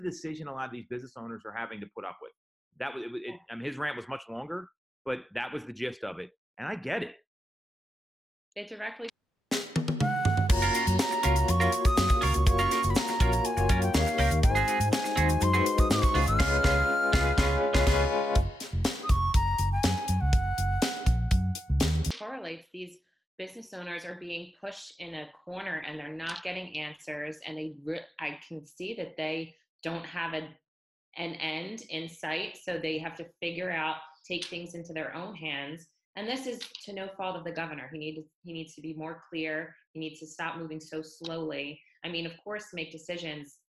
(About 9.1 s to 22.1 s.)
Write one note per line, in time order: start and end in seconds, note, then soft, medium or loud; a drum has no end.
9.51 snare medium
9.76 high tom medium
9.88 high tom medium
10.00 10.46 F#5 medium
10.00 mid tom medium
10.25 floor tom medium
10.37 floor tom medium
10.49 10.68 F#1 medium
10.49 11.18 A#3 medium
10.49 11.18 F4 medium
10.49 11.18 F#4 medium
10.49 11.18 C#5 medium
10.49 10.96 A#5 medium
10.49 muted clean electric guitar stroke soft
10.49 kick loud
10.49 crash medium
10.49 shaker medium
10.62 10.73 C#4 medium
10.62 10.74 F4 medium
10.62 10.75 A#4 medium
10.62 closed hi-hat soft
10.62 shaker soft
10.74 10.85 C#4 medium
10.74 10.86 F4 medium
10.74 10.85 A#4 medium
10.74 closed hi-hat medium
10.74 shaker soft
10.87 10.96 F#2 medium
10.87 muted clean electric guitar stroke soft
10.87 closed hi-hat soft
10.87 shaker soft
10.99 11.51 A#5 medium
10.99 muted clean electric guitar stroke soft
10.99 snare loud
10.99 shaker medium
11.11 muted clean electric guitar stroke soft
11.11 shaker medium
11.23 11.42 C#2 medium
11.23 11.58 A#3 medium
11.23 11.37 C#4 medium
11.23 11.58 F4 medium
11.23 11.36 F4 medium
11.23 11.58 F#4 medium
11.23 11.35 A#4 medium
11.23 11.58 C#5 medium
11.23 closed hi-hat medium
11.36 muted clean electric guitar stroke soft
11.36 closed hi-hat soft
11.36 shaker soft
11.48 11.67 F2 medium
11.48 11.88 C#6 medium
11.48 muted clean electric guitar stroke soft
11.48 closed hi-hat medium
11.48 shaker medium
11.60 12.40 A#3 medium
11.60 11.72 C#4 medium
11.60 12.40 F4 medium
11.60 11.73 F4 medium
11.60 12.41 F#4 medium
11.60 11.73 A#4 medium
11.60 12.41 C#5 medium
11.60 shaker soft
11.72 muted clean electric guitar stroke soft
11.72 closed hi-hat medium
11.72 shaker soft
11.85 12.25 D#6 medium
11.85 muted clean electric guitar stroke soft
11.85 kick medium
11.85 closed hi-hat soft
11.85 shaker soft
11.97 12.07 F#2 medium
11.97 snare loud
11.97 shaker medium
12.09 muted clean electric guitar stroke soft
12.09 kick loud
12.09 closed hi-hat soft
12.09 shaker soft
12.21 12.32 C#2 medium
12.21 12.36 C#4 medium
12.21 12.34 F4 medium
12.21 12.33 A#4 medium
12.21 12.47 C#6 medium
12.21 open hi-hat medium
12.34 12.44 C#2 medium
12.34 muted clean electric guitar stroke soft
12.34 closed hi-hat soft
12.34 shaker soft
12.46 12.65 F#1 loud
12.46 13.15 A#3 medium
12.46 13.15 F4 medium
12.46 13.15 F#4 medium
12.46 13.16 C#5 medium
12.46 12.92 C#6 loud
12.46 muted clean electric guitar stroke soft
12.46 kick loud
12.46 closed hi-hat medium
12.46 shaker medium
12.59 12.69 C#4 medium
12.59 12.71 F4 medium
12.59 12.71 A#4 medium
12.59 shaker soft
12.71 12.82 C#4 medium
12.71 12.83 F4 medium
12.71 12.82 A#4 medium
12.71 snare soft
12.71 closed hi-hat medium
12.71 shaker soft
12.83 12.93 F#1 medium
12.83 muted clean electric guitar stroke soft
12.83 closed hi-hat soft
12.83 shaker medium
12.90 12.99 B5 medium
12.95 13.47 A#5 medium
12.95 muted clean electric guitar stroke soft
12.95 snare loud
12.95 shaker medium
13.07 muted clean electric guitar stroke soft
13.07 snare soft
13.07 shaker medium
13.20 13.38 A#1 medium
13.20 13.54 A#3 medium
13.20 13.34 C#4 medium
13.20 13.55 F4 medium
13.20 13.33 F4 medium
13.20 13.55 F#4 medium
13.20 13.32 A#4 medium
13.20 13.55 C#5 medium
13.20 kick medium
13.20 closed hi-hat medium
13.32 muted clean electric guitar stroke soft
13.32 closed hi-hat soft
13.32 shaker soft
13.45 13.82 G#5 medium
13.45 closed hi-hat medium
13.45 shaker medium
13.57 13.66 F#1 medium
13.57 13.93 A#3 medium
13.57 13.94 F4 medium
13.57 13.94 F#4 medium
13.57 13.94 C#5 medium
13.57 muted clean electric guitar stroke soft
13.57 closed hi-hat soft
13.57 shaker soft
13.69 13.88 F#2 medium
13.69 13.83 C#4 medium
13.69 13.82 F4 medium
13.69 13.81 A#4 medium
13.69 kick medium
13.69 closed hi-hat medium
13.69 shaker soft
13.82 13.96 G5 medium
13.82 muted clean electric guitar stroke soft
13.82 closed hi-hat soft
13.82 shaker soft
13.94 14.03 D#2 loud
13.94 14.40 A#3 medium
13.94 14.40 D#4 medium
13.94 14.40 G4 medium
13.94 14.40 C#5 medium
13.94 14.42 F5 medium
13.94 muted clean electric guitar stroke soft
13.94 snare loud
13.94 shaker medium
14.06 muted clean electric guitar stroke soft
14.06 closed hi-hat soft
14.06 shaker soft
14.18 14.27 C#2 medium
14.18 14.32 C#4 medium
14.18 14.31 G4 medium
14.18 14.30 A#4 medium
14.18 open hi-hat medium
14.31 14.40 D#2 medium
14.31 muted clean electric guitar stroke medium
14.31 closed hi-hat soft
14.31 shaker soft
14.43 14.61 G#1 medium
14.43 15.11 G#3 medium
14.43 15.11 D#4 medium
14.43 15.12 F#4 medium
14.43 14.49 A#4 medium
14.43 14.89 G#5 loud
14.43 muted clean electric guitar stroke soft
14.43 kick loud
14.43 closed hi-hat medium
14.43 shaker medium
14.50 15.15 C5 medium
14.55 14.66 C4 medium
14.55 14.68 F#4 medium
14.55 14.68 G#4 medium
14.55 closed hi-hat soft
14.55 shaker soft
14.68 14.79 C4 medium
14.68 14.79 F#4 medium
14.68 14.79 G#4 medium
14.68 closed hi-hat medium
14.68 shaker soft
14.80 14.89 G#2 medium
14.80 muted clean electric guitar stroke soft
14.80 closed hi-hat soft
14.80 shaker medium
14.92 15.44 G#5 medium
14.92 muted clean electric guitar stroke soft
14.92 snare loud
14.92 shaker medium
15.04 muted clean electric guitar stroke medium
15.04 snare soft
15.04 shaker medium
15.16 15.35 D#2 medium
15.16 15.51 G#3 medium
15.16 15.30 C4 medium
15.16 15.51 D#4 medium
15.16 15.29 F#4 medium
15.16 15.51 F#4 medium
15.16 15.28 G#4 medium
15.16 15.52 C5 medium
15.16 closed hi-hat medium
15.29 muted clean electric guitar stroke medium
15.29 closed hi-hat soft
15.29 shaker medium
15.41 15.59 F#2 medium
15.41 15.81 C6 loud
15.41 muted clean electric guitar stroke soft
15.41 closed hi-hat medium
15.41 shaker medium
15.53 16.13 G#3 medium
15.53 15.64 C4 medium
15.53 16.15 D#4 medium
15.53 15.65 F#4 medium
15.53 16.15 F#4 medium
15.53 15.66 G#4 medium
15.53 15.60 B4 medium
15.53 shaker soft
15.61 16.19 C5 medium
15.66 muted clean electric guitar stroke soft
15.66 closed hi-hat medium
15.66 shaker soft
15.78 15.91 D#6 medium
15.78 muted clean electric guitar stroke medium
15.78 kick medium
15.78 closed hi-hat soft
15.78 shaker soft
15.90 15.99 G#2 loud
15.90 16.25 C#6 loud
15.90 snare loud
15.90 shaker medium
16.02 muted clean electric guitar stroke soft
16.02 kick medium
16.02 closed hi-hat soft
16.02 shaker soft
16.14 16.24 C#2 loud
16.14 16.38 G#3 medium
16.14 16.29 B3 medium
16.14 16.38 C#4 medium
16.14 16.27 F4 medium
16.14 16.39 F4 medium
16.14 16.26 G#4 medium
16.14 16.39 B4 medium
16.14 open hi-hat medium
16.27 16.36 G#1 medium
16.27 17.83 F6 loud
16.27 muted clean electric guitar stroke soft
16.27 closed hi-hat soft
16.27 shaker soft
16.39 16.56 G#3 medium
16.39 16.57 B3 medium
16.39 16.56 C#4 loud
16.39 16.56 F4 loud
16.39 16.56 F4 medium
16.39 16.56 G#4 medium
16.39 16.57 B4 medium
16.39 kick loud
16.39 snare loud
16.39 crash medium
16.63 16.81 C#2 loud
16.63 16.80 G#3 medium
16.63 16.80 B3 loud
16.63 16.81 C#4 medium
16.63 16.81 F4 medium
16.63 16.81 G#4 loud
16.63 16.81 B4 medium
16.63 kick loud
16.63 snare loud
17.13 17.30 C#2 medium
17.13 17.30 G#3 medium
17.13 17.30 B3 medium
17.13 17.30 C#4 medium
17.13 17.30 F4 medium
17.13 17.31 G#4 loud
17.13 17.30 B4 medium
17.13 kick loud
17.13 snare loud
17.37 17.54 C#2 loud
17.37 17.54 G#3 medium
17.37 17.54 B3 medium
17.37 17.54 C#4 medium
17.37 17.55 F4 loud
17.37 17.55 G#4 loud
17.37 17.55 B4 medium
17.37 kick loud
17.37 snare loud
17.44 17.58 F4 medium
17.73 17.85 C#2 loud
17.73 17.85 G#3 medium
17.73 17.84 B3 medium
17.73 17.85 C#4 medium
17.73 17.85 F4 medium
17.73 17.85 G#4 medium
17.73 17.85 B4 medium
17.73 kick loud
17.73 snare medium
17.81 17.88 F4 loud
17.87 18.04 C#2 loud
17.87 18.04 G#3 medium
17.87 18.03 B3 loud
17.87 18.04 C#4 loud
17.87 18.04 F4 medium
17.87 18.04 G#4 medium
17.87 18.04 B4 loud
17.87 kick loud
17.87 snare medium
17.87 crash medium
17.94 18.07 F4 medium
18.35 18.45 F#1 medium
18.35 kick medium
18.35 closed hi-hat medium
18.60 snare soft
18.60 closed hi-hat medium
18.73 18.82 F1 medium
18.84 snare loud
18.84 closed hi-hat medium
19.03 19.12 D#6 medium
19.09 19.28 F1 medium
19.09 19.34 C#6 medium
19.09 kick medium
19.09 closed hi-hat medium
19.34 19.52 F#1 medium
19.34 19.69 A#5 medium
19.34 kick medium
19.34 closed hi-hat medium
19.58 19.77 F#1 medium
19.58 closed hi-hat medium
19.72 20.22 G#5 medium
19.83 19.93 F#2 medium
19.83 snare loud
19.83 closed hi-hat medium
20.08 20.17 F#2 medium
20.08 closed hi-hat medium
20.21 20.30 C#2 medium
20.21 21.19 F#5 medium
20.33 20.51 F#1 medium
20.33 kick loud
20.33 closed hi-hat medium
20.58 20.76 F#1 medium
20.58 closed hi-hat medium
20.82 snare loud
20.82 closed hi-hat medium
21.06 21.25 A#1 medium
21.06 kick medium
21.06 closed hi-hat medium
21.31 21.49 F#2 medium
21.31 kick medium
21.31 closed hi-hat medium
21.55 closed hi-hat medium
21.69 21.78 C#2 medium
21.80 21.99 D#2 medium
21.80 snare medium
21.80 closed hi-hat medium
22.05 22.11 D#2 medium
22.05 closed hi-hat medium